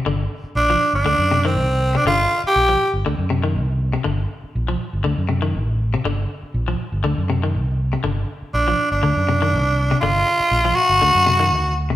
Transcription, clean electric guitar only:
\new Staff \with { instrumentName = "Clean electric guitar" } { \clef bass \time 4/4 \key g \minor \tempo 4 = 120 d8 r8. f8 r16 d8 c16 ees8 r8 c16 | d8 r8. f8 r16 d8 c16 ees8 r8 c16 | d8 r8. f8 r16 d8 c16 ees8 r8 c16 | d8 r8. f8 r16 d8 c16 ees8 r8 c16 |
d8 r8. f8 r16 d8 c16 ees8 r8 c16 | d8 r8. f8 r16 d8 c16 ees8 r8 c16 | }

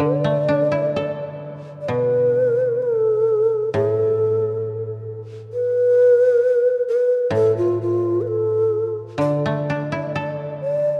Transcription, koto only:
\new Staff \with { instrumentName = "Koto" } { \time 2/4 \tempo 4 = 65 d16 a16 d'16 e'16 a'4 | b,2 | a,2~ | a,4 r4 |
a,2 | d16 a16 d'16 e'16 a'4 | }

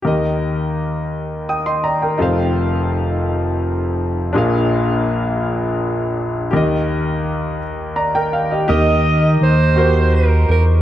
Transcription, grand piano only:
<<
  \new Staff \with { instrumentName = "Grand piano" } { \time 6/8 \key ees \major \tempo 4. = 55 << { r2 <g'' ees'''>16 <ees'' c'''>16 <d'' bes''>16 <bes' g''>16~ | <bes' g''>16 r2 r8. | r2. | r2 <d'' bes''>16 <bes' g''>16 f''16 <g' ees''>16~ |
<g' ees''>16 r2 r8. | } \\ { <g' bes' ees''>2. | <ees' f' a' c'' f''>2. | <d' f' aes' bes' f''>2. | <g' bes' ees''>4. r4. |
<g' bes' ees''>4 r8 <ges' g' bes' c''>4 r8 | } >> }
  \new Staff \with { instrumentName = "Grand piano" } { \clef bass \time 6/8 \key ees \major <ees, ees>2. | <f,, f,>2. | <bes,, bes,>2. | <ees, ees>2. |
ees4. r4. | }
>>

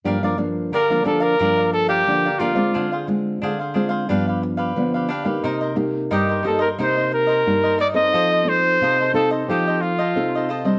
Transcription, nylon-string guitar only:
\new Staff \with { instrumentName = "Nylon-string guitar" } { \time 4/4 \key g \minor \tempo 4 = 89 << { <f bes d'>16 <f bes d'>16 <f bes d'>8 r16 <f bes d'>16 <f bes d'>8 <f bes d'>4 <f bes d'>16 r16 <f bes d'>16 <aes c' f'>16~ | <aes c' f'>16 r16 <aes c' f'>8. r16 <aes c' f'>8 <f b d'>4 <f b d'>8 r16 <bes ees' g'>16~ | <bes ees' g'>8 <bes ees' g'>4 <bes ees' g'>16 r16 <bes ees' g'>4 <bes ees' g'>8 r16 <c' ees' a'>16~ | <c' ees' a'>8 <c' ees' a'>4 <c' ees' a'>8 <c' ees' a'>8. r16 <c' ees' a'>8 r16 <g c' d'>16 | } \\ { g,4 d4 g,4 d4 | d4 d4 g,4 d4 | c4 g,4 c4 g,4 | f4 c4 f4 c4 | } >> }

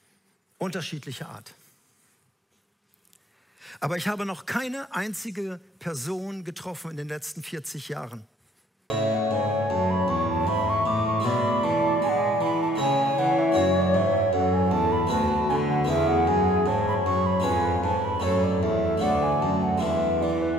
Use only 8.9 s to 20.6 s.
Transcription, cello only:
\new Staff \with { instrumentName = "Cello" } { \clef bass \time 3/4 \key a \major \tempo 4 = 77 a,8 gis,8 fis,8 e,8 gis,8 a,8 | b,8 e8 gis8 e8 cis8 e8 | \key fis \minor fis,8 gis,8 fis,8 e,8 d,8 d8 | e,8 fis,8 gis,8 fis,8 eis,8 gis,8 |
fis,8 e,8 d,8 fis,8 e,8 e8 | }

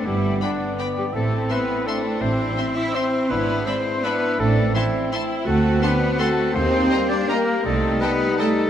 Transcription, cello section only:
\new Staff \with { instrumentName = "Cello section" } { \time 3/4 \key a \dorian \tempo 4 = 165 g4 d4 r8 g8 | a4 b4 a4 | c'4. e'8 c'4 | b4 c'4 b4 |
a4 e4 r4 | a4 b4 a4 | c'4. d'8 bes4 | a4 b4 a4 | }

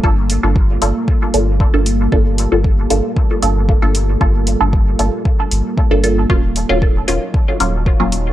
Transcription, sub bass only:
\new Staff \with { instrumentName = "Sub bass" } { \clef bass \time 4/4 \key g \minor \tempo 4 = 115 g,,8. g,,8. g,,16 r8. g,,8. g,,8. | g,,8. g,,8. g,,16 r8. g,,8. g,,8. | g,,8. g,,8. g,,16 r8. g,,16 r8 g,,8. | ees,,8. ees,,8. ees,,16 r8. ees,,8. ees,,8. | }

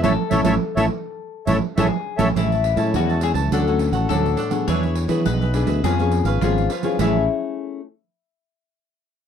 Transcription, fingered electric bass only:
\new Staff \with { instrumentName = "Fingered electric bass" } { \clef bass \time 4/4 \key a \major \tempo 4 = 104 a,,16 r16 a,,16 a,,16 r16 a,,16 r4 a,,16 r16 a,,16 r8 a,,16 | a,,8. a,16 e,8. cis,16 d,8. a,,16 d,8 r8 | e,8. e16 b,,8. d,16 eis,8. gis,,16 gis,,8 r8 | a,,8 r2. r8 | }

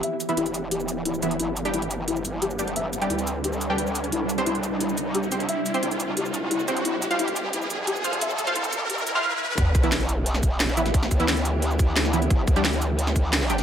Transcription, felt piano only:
\new Staff \with { instrumentName = "Felt piano" } { \time 4/4 \key e \phrygian \tempo 4 = 176 e''16 r8. e'8 r8 g'8 r8 e'8 r8 | e'16 r8. e'8 r8 e'16 r8. g'8 r8 | e''16 r8. e'8 r8 g'8 r8 b'8 r8 | e'16 r8. e'8 r8 e'16 r8. g'8 r8 |
e''16 r8. e'8 r8 g'8 r8 e'8 r8 | e'16 r8. e'8 r8 e'16 r8. g'8 r8 | e''16 r8. e'8 r8 g'8 r4. | r1 |
r1 | r1 | }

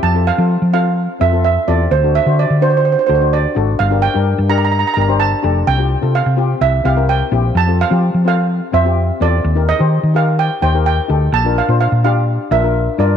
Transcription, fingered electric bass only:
\new Staff \with { instrumentName = "Fingered electric bass" } { \clef bass \time 4/4 \key f \major \tempo 4 = 127 f,8. f8 f4~ f16 f,4 e,8 | d,8. d8 d4~ d16 d,4 aes,,8 | g,,8. g,8 g,4~ g,16 g,,4 f,,8 | c,8. c8 c8. c,8 c,4 bes,,8 |
f,8. f8 f4~ f16 f,4 e,8 | ees,8. ees8 ees4~ ees16 ees,4 d,8 | bes,,8. bes,8 bes,4~ bes,16 bes,,4 g,8 | }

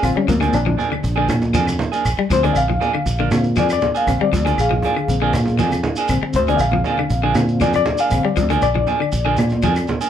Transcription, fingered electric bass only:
\new Staff \with { instrumentName = "Fingered electric bass" } { \clef bass \time 4/4 \key bes \mixolydian \tempo 4 = 119 bes,,16 r16 d,8 bes,,8 r8 bes,,8 bes,8 f,8 r8 | bes,,16 r16 d,8 bes,,8 r8 bes,,8 bes,8 f,8 r8 | bes,,16 r16 d,8 bes,,8 r8 bes,,8 bes,8 f,8 r8 | bes,,16 r16 d,8 bes,,8 r8 bes,,8 bes,8 f,8 r8 |
bes,,16 r16 d,8 bes,,8 r8 bes,,8 bes,8 f,8 r8 | }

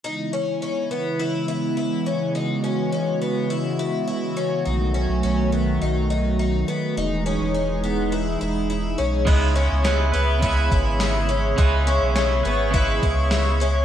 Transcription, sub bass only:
\new Staff \with { instrumentName = "Sub bass" } { \clef bass \time 4/4 \key cis \minor \tempo 4 = 104 r1 | r1 | b,,8. b,,16 b,,4 b,,4. r8 | e,,8. e,,4.~ e,,16 e,,4 b,,8 |
cis,8. cis,8. cis,4 gis,,4. | cis,8. b,,8. gis,,4 cis,4. | }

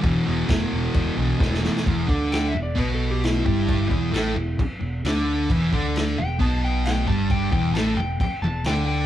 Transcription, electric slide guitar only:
\new Staff \with { instrumentName = "Electric slide guitar" } { \time 4/4 \key e \minor \tempo 4 = 132 r1 | r4 \tuplet 3/2 { g''8 e''8 d''8 b'8 a'8 g'8 e'8 e'4~ } | e'2~ e'8 r4. | r4. g''8 a''8 g''8 g''8 a''8 |
g''8 g''8 a''8 g''8 g''8 a''8 g''8 g''8 | }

